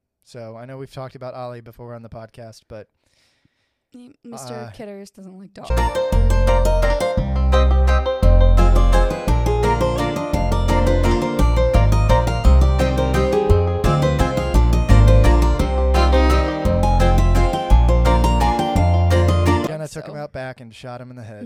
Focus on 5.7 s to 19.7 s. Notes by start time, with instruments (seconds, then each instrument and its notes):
Already playing: upright bass A#1, five-string banjo A#4 C5
5.77 mandolin A#3 F4 D5 A#5, five-string banjo D4, steel-string acoustic guitar D5
5.95 steel-string acoustic guitar C5, five-string banjo C5
6.12 upright bass F1, five-string banjo A#3, steel-string acoustic guitar A#4
6.30 five-string banjo D4, steel-string acoustic guitar C5
6.47 mandolin A#3 F4 D5 A#5, five-string banjo C5, steel-string acoustic guitar D5
6.65 five-string banjo A#4, steel-string acoustic guitar D#5
6.82 mandolin A#3 F4 D5 A#5, five-string banjo C4, steel-string acoustic guitar D5
6.90 five-string banjo D4
7.00 five-string banjo C5, steel-string acoustic guitar F5
7.17 upright bass C2, five-string banjo G3
7.36 five-string banjo C4
7.52 mandolin C4 G4 D#5 G5, five-string banjo C5
7.71 five-string banjo G4
7.87 mandolin C4 G4 D#5 G5, five-string banjo C4
8.06 five-string banjo C5
8.22 upright bass F1, steel-string acoustic guitar F2, five-string banjo C4
8.40 five-string banjo C5
8.57 steel-string acoustic guitar F3 G#3 C4 F4, mandolin C4 F4 C5 G#5, five-string banjo F4
8.75 steel-string acoustic guitar C4 F4 D5, five-string banjo G#4
8.92 steel-string acoustic guitar F3 G#3 C4 F4 C5, mandolin C4 F4 C5 G#5, five-string banjo C5
9.10 five-string banjo G#4, steel-string acoustic guitar B4
9.27 upright bass A#1, steel-string acoustic guitar A#2 A#4, five-string banjo D4
9.46 five-string banjo F4, steel-string acoustic guitar G#4
9.63 steel-string acoustic guitar D3 A#3 D4 F4 A#4, mandolin A#3 F4 D5 A#5, five-string banjo A#4
9.81 five-string banjo D4, steel-string acoustic guitar C5
9.98 steel-string acoustic guitar D3 A#3 D4 F4 D5, mandolin A#3 F4 D5 A#5, five-string banjo F4
10.16 five-string banjo D4, steel-string acoustic guitar D4 F4 D#5
10.33 upright bass F1, steel-string acoustic guitar F2 F5, five-string banjo D4
10.52 five-string banjo A#4, steel-string acoustic guitar D5
10.68 steel-string acoustic guitar D3 A#3 D4 F4 C5, mandolin A#3 F4 D5 A#5, five-string banjo D4
10.86 steel-string acoustic guitar D4 F4 B4, five-string banjo C5
11.03 steel-string acoustic guitar D3 A#3 D4 F4 A#4, mandolin A#3 F4 D5 A#5, five-string banjo C4
11.11 five-string banjo D4
11.22 five-string banjo A#4, steel-string acoustic guitar C5
11.39 upright bass A#1, steel-string acoustic guitar A#2 D5, five-string banjo D4
11.56 steel-string acoustic guitar C5, five-string banjo C5
11.73 upright bass G#1, steel-string acoustic guitar G#2 D5, mandolin A#3 F4 D5 A#5, five-string banjo F4
11.92 five-string banjo A#4, steel-string acoustic guitar D#5
12.09 upright bass A#1, steel-string acoustic guitar A#2 D5, mandolin A#3 F4 D5 A#5, five-string banjo C5
12.27 five-string banjo A#4, steel-string acoustic guitar F5
12.44 upright bass C2, steel-string acoustic guitar C3 D#5, five-string banjo C4
12.61 five-string banjo G4, steel-string acoustic guitar D5
12.79 steel-string acoustic guitar D#3 G3 C4 G4 C5, mandolin C4 G4 D#5 G5, five-string banjo C4
12.98 steel-string acoustic guitar A#4, five-string banjo C5
13.14 steel-string acoustic guitar D#3 G3 C4 G4 C5, mandolin C4 G4 D#5 G5, five-string banjo C4
13.32 five-string banjo G4, steel-string acoustic guitar G#4
13.49 upright bass F2, steel-string acoustic guitar F2, five-string banjo C4
13.67 five-string banjo G#4
13.84 upright bass D2, steel-string acoustic guitar F3 G#3 C4 F4 D5, mandolin C4 F4 C5 G#5, five-string banjo C4
14.01 steel-string acoustic guitar C4 F4 B4, five-string banjo C5
14.19 upright bass C2, steel-string acoustic guitar F3 G#3 C4 F4 C5, mandolin C4 F4 C5 G#5, five-string banjo C4
14.37 five-string banjo G#4, steel-string acoustic guitar F5
14.54 upright bass A#1, steel-string acoustic guitar A#2 D5, five-string banjo D4
14.73 steel-string acoustic guitar D#5
14.89 upright bass G#1, steel-string acoustic guitar D3 A#3 D4 F4 C5, mandolin A#3 F4 D5 A#5, five-string banjo D4
15.07 steel-string acoustic guitar B4, five-string banjo C5
15.24 upright bass A#1, steel-string acoustic guitar D3 A#3 D4 F4 A#4, mandolin A#3 F4 D5 A#5, five-string banjo D4
15.42 five-string banjo A#4, steel-string acoustic guitar D5
15.59 upright bass C2, steel-string acoustic guitar C3 C5, five-string banjo C4
15.78 five-string banjo G4
15.94 steel-string acoustic guitar D#3 G3 C4 G4, mandolin C4 G4 D#5 G5, five-string banjo C4, fiddle F4
16.12 steel-string acoustic guitar C4 G4, fiddle D#4, five-string banjo C5
16.29 steel-string acoustic guitar D#3 G3 C4 G4, mandolin C4 G4 D#5 G5, five-string banjo C4
16.48 five-string banjo G4
16.65 upright bass F1, steel-string acoustic guitar F2, five-string banjo C4
16.83 five-string banjo F4, steel-string acoustic guitar G#5
16.99 steel-string acoustic guitar F3 G#3 C4 F4 G5, mandolin C4 F4 C5 G#5, five-string banjo C5
17.18 steel-string acoustic guitar C4 F4 E5, five-string banjo F4
17.35 steel-string acoustic guitar F3 G#3 C4 F4 F5, mandolin C4 F4 C5 G#5, five-string banjo C4
17.53 five-string banjo F4, steel-string acoustic guitar G5
17.70 upright bass A#1, steel-string acoustic guitar A#2 G#5, five-string banjo D4
17.88 five-string banjo F4, steel-string acoustic guitar C5
18.05 steel-string acoustic guitar D3 A#3 D4 F4 F5, mandolin A#3 F4 D5 A#5, five-string banjo C5
18.24 five-string banjo F4, steel-string acoustic guitar A#5
18.40 steel-string acoustic guitar D3 A#3 D4 F4 G#5, mandolin A#3 F4 D5 A#5, five-string banjo D4
18.59 five-string banjo F4, steel-string acoustic guitar G5
18.75 upright bass F2, steel-string acoustic guitar F2 F5, five-string banjo D4
18.94 five-string banjo F4
19.10 steel-string acoustic guitar D3 A#3 D4 F4, mandolin A#3 F4 D5 A#5, five-string banjo C5
19.28 five-string banjo F4, steel-string acoustic guitar D#5
19.45 steel-string acoustic guitar D3 A#3 D4 F4 D5, mandolin A#3 F4 D5 A#5, five-string banjo D4
19.64 five-string banjo F4, steel-string acoustic guitar D#5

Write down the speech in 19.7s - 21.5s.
Jenna took so- him out back and shot him in the head.